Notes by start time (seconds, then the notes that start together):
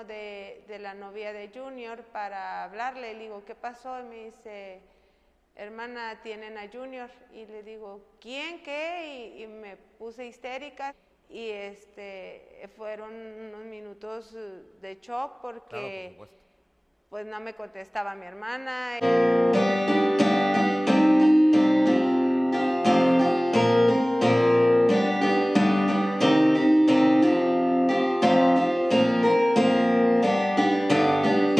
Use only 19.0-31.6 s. Already playing: A#2 F3 A#3 C4 A#4
19.53 G3 B3 D4 G4
19.88 G3 B3 D4 G4
20.19 G2 D3 G3 B3 D4 G4
20.54 G3 B3 D4 G4
20.87 C3 G3 C4 D#4 G4
21.20 C4 D#4 G4
21.53 C3 G3 C4 D#4 G4
21.86 F2 C3 F3 C4 F4 G4
22.52 F3 C4 F4 G4
22.84 F2 C3 F3 C4 F4 G4
23.19 F3 C4 F4 G4
23.53 A#2 F3 A#3 C4 A#4
23.88 A#3 C4 A#4
24.21 A#2 F3 A#3 C4 A#4
24.89 G3 B3 D4 G4
25.21 G3 B3 D4 G4
25.55 G2 D3 G3 B3 D4 G4
25.88 G3 B3 D4 G4
26.20 C3 D#3 C4 D#4 G4
26.55 C4 D#4 G4
26.87 C3 D#3 C4 D#4 G4
27.22 F2 C3 F3 C4 F4 G4
27.89 F3 C4 F4 G4
28.22 F2 C3 F3 C4 F4 G4
28.56 F3 C4 F4 G4
28.90 A#2 F3 A#3 C4 A#4
29.23 A#3 C4 A#4
29.56 A#2 F3 A#3 C4 A#4
30.22 G3 B3 D4 G4
30.57 G3 B3 D4 G4
30.90 G2 D3 G3 B3 D4 G4
31.23 G3 B3 D4 G4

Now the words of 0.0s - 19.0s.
de, la novia de Junior para hablarle. Le digo, ¿qué pasó? Y me dice, hermana, tienen a Junior. Y le digo, ¿quién? ¿Qué? Y, me puse histérica. Y este, fueron unos minutos de shock porque pues no me contestaba mi hermana